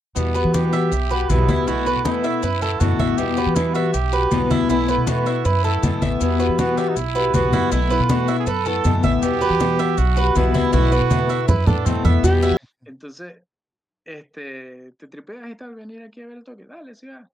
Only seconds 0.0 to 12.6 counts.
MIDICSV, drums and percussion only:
0, 0, Header, 1, 2, 480
1, 0, Start_track
1, 0, Key_signature, 1, "minor"
1, 0, Tempo, 377358
1, 202, Time_signature, 4, 2, 24, 8
1, 15989, End_track
2, 0, Start_track
2, 0, Title_t, "Drums"
2, 201, Note_on_c, 9, 74, 58
2, 204, Note_on_c, 9, 70, 63
2, 206, Note_on_c, 9, 63, 31
2, 328, Note_off_c, 9, 74, 0
2, 332, Note_off_c, 9, 70, 0
2, 333, Note_off_c, 9, 63, 0
2, 444, Note_on_c, 9, 70, 28
2, 448, Note_on_c, 9, 63, 33
2, 571, Note_off_c, 9, 70, 0
2, 575, Note_off_c, 9, 63, 0
2, 685, Note_on_c, 9, 73, 68
2, 686, Note_on_c, 9, 70, 57
2, 692, Note_on_c, 9, 63, 85
2, 812, Note_off_c, 9, 73, 0
2, 813, Note_off_c, 9, 70, 0
2, 819, Note_off_c, 9, 63, 0
2, 924, Note_on_c, 9, 73, 62
2, 928, Note_on_c, 9, 70, 26
2, 930, Note_on_c, 9, 63, 29
2, 1051, Note_off_c, 9, 73, 0
2, 1055, Note_off_c, 9, 70, 0
2, 1057, Note_off_c, 9, 63, 0
2, 1166, Note_on_c, 9, 74, 70
2, 1170, Note_on_c, 9, 63, 33
2, 1170, Note_on_c, 9, 70, 58
2, 1293, Note_off_c, 9, 74, 0
2, 1298, Note_off_c, 9, 63, 0
2, 1298, Note_off_c, 9, 70, 0
2, 1404, Note_on_c, 9, 70, 24
2, 1414, Note_on_c, 9, 63, 29
2, 1531, Note_off_c, 9, 70, 0
2, 1541, Note_off_c, 9, 63, 0
2, 1646, Note_on_c, 9, 73, 64
2, 1648, Note_on_c, 9, 70, 60
2, 1653, Note_on_c, 9, 63, 78
2, 1774, Note_off_c, 9, 73, 0
2, 1776, Note_off_c, 9, 70, 0
2, 1780, Note_off_c, 9, 63, 0
2, 1886, Note_on_c, 9, 73, 67
2, 1891, Note_on_c, 9, 63, 79
2, 1892, Note_on_c, 9, 70, 27
2, 2013, Note_off_c, 9, 73, 0
2, 2018, Note_off_c, 9, 63, 0
2, 2019, Note_off_c, 9, 70, 0
2, 2126, Note_on_c, 9, 74, 61
2, 2131, Note_on_c, 9, 70, 55
2, 2133, Note_on_c, 9, 63, 31
2, 2253, Note_off_c, 9, 74, 0
2, 2259, Note_off_c, 9, 70, 0
2, 2260, Note_off_c, 9, 63, 0
2, 2368, Note_on_c, 9, 70, 27
2, 2375, Note_on_c, 9, 63, 34
2, 2496, Note_off_c, 9, 70, 0
2, 2502, Note_off_c, 9, 63, 0
2, 2608, Note_on_c, 9, 70, 56
2, 2611, Note_on_c, 9, 73, 65
2, 2612, Note_on_c, 9, 63, 88
2, 2735, Note_off_c, 9, 70, 0
2, 2738, Note_off_c, 9, 73, 0
2, 2740, Note_off_c, 9, 63, 0
2, 2847, Note_on_c, 9, 70, 27
2, 2847, Note_on_c, 9, 73, 63
2, 2974, Note_off_c, 9, 70, 0
2, 2974, Note_off_c, 9, 73, 0
2, 3087, Note_on_c, 9, 70, 61
2, 3090, Note_on_c, 9, 74, 70
2, 3093, Note_on_c, 9, 63, 32
2, 3214, Note_off_c, 9, 70, 0
2, 3217, Note_off_c, 9, 74, 0
2, 3220, Note_off_c, 9, 63, 0
2, 3329, Note_on_c, 9, 70, 26
2, 3333, Note_on_c, 9, 63, 31
2, 3456, Note_off_c, 9, 70, 0
2, 3460, Note_off_c, 9, 63, 0
2, 3566, Note_on_c, 9, 70, 60
2, 3567, Note_on_c, 9, 73, 58
2, 3573, Note_on_c, 9, 63, 71
2, 3693, Note_off_c, 9, 70, 0
2, 3695, Note_off_c, 9, 73, 0
2, 3700, Note_off_c, 9, 63, 0
2, 3807, Note_on_c, 9, 70, 24
2, 3809, Note_on_c, 9, 73, 69
2, 3810, Note_on_c, 9, 63, 76
2, 3934, Note_off_c, 9, 70, 0
2, 3937, Note_off_c, 9, 63, 0
2, 3937, Note_off_c, 9, 73, 0
2, 4043, Note_on_c, 9, 70, 60
2, 4049, Note_on_c, 9, 74, 61
2, 4170, Note_off_c, 9, 70, 0
2, 4176, Note_off_c, 9, 74, 0
2, 4284, Note_on_c, 9, 70, 29
2, 4294, Note_on_c, 9, 63, 36
2, 4412, Note_off_c, 9, 70, 0
2, 4421, Note_off_c, 9, 63, 0
2, 4525, Note_on_c, 9, 70, 59
2, 4531, Note_on_c, 9, 73, 59
2, 4533, Note_on_c, 9, 63, 90
2, 4652, Note_off_c, 9, 70, 0
2, 4658, Note_off_c, 9, 73, 0
2, 4661, Note_off_c, 9, 63, 0
2, 4766, Note_on_c, 9, 70, 26
2, 4772, Note_on_c, 9, 73, 60
2, 4774, Note_on_c, 9, 63, 31
2, 4894, Note_off_c, 9, 70, 0
2, 4899, Note_off_c, 9, 73, 0
2, 4901, Note_off_c, 9, 63, 0
2, 5008, Note_on_c, 9, 70, 65
2, 5012, Note_on_c, 9, 74, 67
2, 5014, Note_on_c, 9, 63, 31
2, 5135, Note_off_c, 9, 70, 0
2, 5140, Note_off_c, 9, 74, 0
2, 5142, Note_off_c, 9, 63, 0
2, 5246, Note_on_c, 9, 70, 28
2, 5255, Note_on_c, 9, 63, 35
2, 5374, Note_off_c, 9, 70, 0
2, 5382, Note_off_c, 9, 63, 0
2, 5485, Note_on_c, 9, 70, 56
2, 5489, Note_on_c, 9, 73, 63
2, 5493, Note_on_c, 9, 63, 74
2, 5612, Note_off_c, 9, 70, 0
2, 5616, Note_off_c, 9, 73, 0
2, 5620, Note_off_c, 9, 63, 0
2, 5730, Note_on_c, 9, 70, 26
2, 5731, Note_on_c, 9, 73, 65
2, 5734, Note_on_c, 9, 63, 68
2, 5858, Note_off_c, 9, 70, 0
2, 5858, Note_off_c, 9, 73, 0
2, 5862, Note_off_c, 9, 63, 0
2, 5971, Note_on_c, 9, 74, 57
2, 5974, Note_on_c, 9, 70, 65
2, 6099, Note_off_c, 9, 74, 0
2, 6101, Note_off_c, 9, 70, 0
2, 6211, Note_on_c, 9, 70, 29
2, 6212, Note_on_c, 9, 63, 34
2, 6338, Note_off_c, 9, 70, 0
2, 6339, Note_off_c, 9, 63, 0
2, 6449, Note_on_c, 9, 70, 59
2, 6452, Note_on_c, 9, 73, 63
2, 6453, Note_on_c, 9, 63, 87
2, 6576, Note_off_c, 9, 70, 0
2, 6579, Note_off_c, 9, 73, 0
2, 6580, Note_off_c, 9, 63, 0
2, 6693, Note_on_c, 9, 70, 25
2, 6693, Note_on_c, 9, 73, 62
2, 6820, Note_off_c, 9, 70, 0
2, 6820, Note_off_c, 9, 73, 0
2, 6931, Note_on_c, 9, 70, 56
2, 6935, Note_on_c, 9, 63, 33
2, 6935, Note_on_c, 9, 74, 72
2, 7058, Note_off_c, 9, 70, 0
2, 7062, Note_off_c, 9, 63, 0
2, 7062, Note_off_c, 9, 74, 0
2, 7178, Note_on_c, 9, 63, 34
2, 7178, Note_on_c, 9, 70, 26
2, 7305, Note_off_c, 9, 63, 0
2, 7305, Note_off_c, 9, 70, 0
2, 7414, Note_on_c, 9, 73, 58
2, 7416, Note_on_c, 9, 70, 66
2, 7420, Note_on_c, 9, 63, 78
2, 7542, Note_off_c, 9, 73, 0
2, 7543, Note_off_c, 9, 70, 0
2, 7548, Note_off_c, 9, 63, 0
2, 7655, Note_on_c, 9, 73, 67
2, 7657, Note_on_c, 9, 70, 27
2, 7660, Note_on_c, 9, 63, 73
2, 7782, Note_off_c, 9, 73, 0
2, 7784, Note_off_c, 9, 70, 0
2, 7787, Note_off_c, 9, 63, 0
2, 7895, Note_on_c, 9, 70, 62
2, 7898, Note_on_c, 9, 63, 32
2, 7899, Note_on_c, 9, 74, 58
2, 8023, Note_off_c, 9, 70, 0
2, 8025, Note_off_c, 9, 63, 0
2, 8026, Note_off_c, 9, 74, 0
2, 8135, Note_on_c, 9, 70, 26
2, 8142, Note_on_c, 9, 63, 34
2, 8263, Note_off_c, 9, 70, 0
2, 8270, Note_off_c, 9, 63, 0
2, 8377, Note_on_c, 9, 70, 55
2, 8379, Note_on_c, 9, 73, 59
2, 8380, Note_on_c, 9, 63, 83
2, 8504, Note_off_c, 9, 70, 0
2, 8506, Note_off_c, 9, 73, 0
2, 8507, Note_off_c, 9, 63, 0
2, 8619, Note_on_c, 9, 63, 32
2, 8619, Note_on_c, 9, 70, 26
2, 8619, Note_on_c, 9, 73, 65
2, 8746, Note_off_c, 9, 63, 0
2, 8746, Note_off_c, 9, 70, 0
2, 8746, Note_off_c, 9, 73, 0
2, 8857, Note_on_c, 9, 70, 60
2, 8861, Note_on_c, 9, 74, 68
2, 8862, Note_on_c, 9, 63, 31
2, 8984, Note_off_c, 9, 70, 0
2, 8988, Note_off_c, 9, 74, 0
2, 8989, Note_off_c, 9, 63, 0
2, 9097, Note_on_c, 9, 63, 30
2, 9097, Note_on_c, 9, 70, 27
2, 9224, Note_off_c, 9, 63, 0
2, 9224, Note_off_c, 9, 70, 0
2, 9334, Note_on_c, 9, 70, 61
2, 9337, Note_on_c, 9, 63, 83
2, 9337, Note_on_c, 9, 73, 63
2, 9461, Note_off_c, 9, 70, 0
2, 9464, Note_off_c, 9, 63, 0
2, 9464, Note_off_c, 9, 73, 0
2, 9574, Note_on_c, 9, 63, 72
2, 9577, Note_on_c, 9, 70, 27
2, 9580, Note_on_c, 9, 73, 69
2, 9701, Note_off_c, 9, 63, 0
2, 9705, Note_off_c, 9, 70, 0
2, 9707, Note_off_c, 9, 73, 0
2, 9814, Note_on_c, 9, 74, 61
2, 9815, Note_on_c, 9, 70, 61
2, 9818, Note_on_c, 9, 63, 32
2, 9942, Note_off_c, 9, 70, 0
2, 9942, Note_off_c, 9, 74, 0
2, 9946, Note_off_c, 9, 63, 0
2, 10055, Note_on_c, 9, 70, 27
2, 10062, Note_on_c, 9, 63, 31
2, 10183, Note_off_c, 9, 70, 0
2, 10189, Note_off_c, 9, 63, 0
2, 10292, Note_on_c, 9, 70, 59
2, 10297, Note_on_c, 9, 73, 66
2, 10298, Note_on_c, 9, 63, 93
2, 10419, Note_off_c, 9, 70, 0
2, 10424, Note_off_c, 9, 73, 0
2, 10425, Note_off_c, 9, 63, 0
2, 10532, Note_on_c, 9, 70, 27
2, 10539, Note_on_c, 9, 73, 64
2, 10660, Note_off_c, 9, 70, 0
2, 10666, Note_off_c, 9, 73, 0
2, 10769, Note_on_c, 9, 70, 60
2, 10776, Note_on_c, 9, 74, 66
2, 10780, Note_on_c, 9, 63, 31
2, 10896, Note_off_c, 9, 70, 0
2, 10903, Note_off_c, 9, 74, 0
2, 10907, Note_off_c, 9, 63, 0
2, 11009, Note_on_c, 9, 70, 26
2, 11020, Note_on_c, 9, 63, 34
2, 11137, Note_off_c, 9, 70, 0
2, 11147, Note_off_c, 9, 63, 0
2, 11247, Note_on_c, 9, 70, 60
2, 11255, Note_on_c, 9, 73, 60
2, 11258, Note_on_c, 9, 63, 74
2, 11374, Note_off_c, 9, 70, 0
2, 11382, Note_off_c, 9, 73, 0
2, 11385, Note_off_c, 9, 63, 0
2, 11489, Note_on_c, 9, 70, 27
2, 11495, Note_on_c, 9, 73, 69
2, 11496, Note_on_c, 9, 63, 80
2, 11616, Note_off_c, 9, 70, 0
2, 11622, Note_off_c, 9, 73, 0
2, 11623, Note_off_c, 9, 63, 0
2, 11733, Note_on_c, 9, 70, 64
2, 11737, Note_on_c, 9, 74, 59
2, 11738, Note_on_c, 9, 63, 33
2, 11860, Note_off_c, 9, 70, 0
2, 11864, Note_off_c, 9, 74, 0
2, 11866, Note_off_c, 9, 63, 0
2, 11971, Note_on_c, 9, 70, 27
2, 11976, Note_on_c, 9, 63, 33
2, 12099, Note_off_c, 9, 70, 0
2, 12103, Note_off_c, 9, 63, 0
2, 12210, Note_on_c, 9, 70, 53
2, 12212, Note_on_c, 9, 73, 62
2, 12217, Note_on_c, 9, 63, 86
2, 12337, Note_off_c, 9, 70, 0
2, 12339, Note_off_c, 9, 73, 0
2, 12345, Note_off_c, 9, 63, 0
2, 12454, Note_on_c, 9, 73, 66
2, 12455, Note_on_c, 9, 70, 27
2, 12457, Note_on_c, 9, 63, 32
2, 12581, Note_off_c, 9, 73, 0
2, 12582, Note_off_c, 9, 70, 0
2, 12584, Note_off_c, 9, 63, 0
2, 12688, Note_on_c, 9, 70, 69
2, 12693, Note_on_c, 9, 74, 76
2, 12701, Note_on_c, 9, 63, 33
2, 12816, Note_off_c, 9, 70, 0
2, 12821, Note_off_c, 9, 74, 0
2, 12828, Note_off_c, 9, 63, 0
2, 12932, Note_on_c, 9, 70, 28
2, 12943, Note_on_c, 9, 63, 33
2, 13059, Note_off_c, 9, 70, 0
2, 13070, Note_off_c, 9, 63, 0
2, 13169, Note_on_c, 9, 70, 64
2, 13173, Note_on_c, 9, 73, 69
2, 13182, Note_on_c, 9, 63, 75
2, 13296, Note_off_c, 9, 70, 0
2, 13300, Note_off_c, 9, 73, 0
2, 13309, Note_off_c, 9, 63, 0
2, 13410, Note_on_c, 9, 70, 29
2, 13415, Note_on_c, 9, 73, 70
2, 13418, Note_on_c, 9, 63, 80
2, 13537, Note_off_c, 9, 70, 0
2, 13542, Note_off_c, 9, 73, 0
2, 13545, Note_off_c, 9, 63, 0
2, 13647, Note_on_c, 9, 70, 66
2, 13655, Note_on_c, 9, 74, 64
2, 13659, Note_on_c, 9, 63, 74
2, 13775, Note_off_c, 9, 70, 0
2, 13783, Note_off_c, 9, 74, 0
2, 13786, Note_off_c, 9, 63, 0
2, 13889, Note_on_c, 9, 70, 29
2, 14016, Note_off_c, 9, 70, 0
2, 14125, Note_on_c, 9, 70, 54
2, 14128, Note_on_c, 9, 73, 70
2, 14131, Note_on_c, 9, 63, 89
2, 14253, Note_off_c, 9, 70, 0
2, 14255, Note_off_c, 9, 73, 0
2, 14258, Note_off_c, 9, 63, 0
2, 14369, Note_on_c, 9, 70, 28
2, 14371, Note_on_c, 9, 73, 70
2, 14496, Note_off_c, 9, 70, 0
2, 14498, Note_off_c, 9, 73, 0
2, 14608, Note_on_c, 9, 70, 64
2, 14610, Note_on_c, 9, 74, 64
2, 14611, Note_on_c, 9, 64, 91
2, 14735, Note_off_c, 9, 70, 0
2, 14737, Note_off_c, 9, 74, 0
2, 14739, Note_off_c, 9, 64, 0
2, 14849, Note_on_c, 9, 64, 94
2, 14853, Note_on_c, 9, 70, 29
2, 14976, Note_off_c, 9, 64, 0
2, 14980, Note_off_c, 9, 70, 0
2, 15087, Note_on_c, 9, 70, 63
2, 15089, Note_on_c, 9, 73, 64
2, 15091, Note_on_c, 9, 64, 68
2, 15214, Note_off_c, 9, 70, 0
2, 15216, Note_off_c, 9, 73, 0
2, 15218, Note_off_c, 9, 64, 0
2, 15324, Note_on_c, 9, 73, 68
2, 15327, Note_on_c, 9, 70, 26
2, 15330, Note_on_c, 9, 64, 70
2, 15451, Note_off_c, 9, 73, 0
2, 15455, Note_off_c, 9, 70, 0
2, 15457, Note_off_c, 9, 64, 0
2, 15561, Note_on_c, 9, 74, 68
2, 15570, Note_on_c, 9, 63, 34
2, 15570, Note_on_c, 9, 70, 86
2, 15688, Note_off_c, 9, 74, 0
2, 15697, Note_off_c, 9, 63, 0
2, 15698, Note_off_c, 9, 70, 0
2, 15808, Note_on_c, 9, 70, 32
2, 15811, Note_on_c, 9, 63, 37
2, 15935, Note_off_c, 9, 70, 0
2, 15938, Note_off_c, 9, 63, 0
2, 15989, End_track
0, 0, End_of_file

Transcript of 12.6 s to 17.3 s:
Entonces, este, te tripeas y tal, venir aquí a ver el toque, dale, sí va.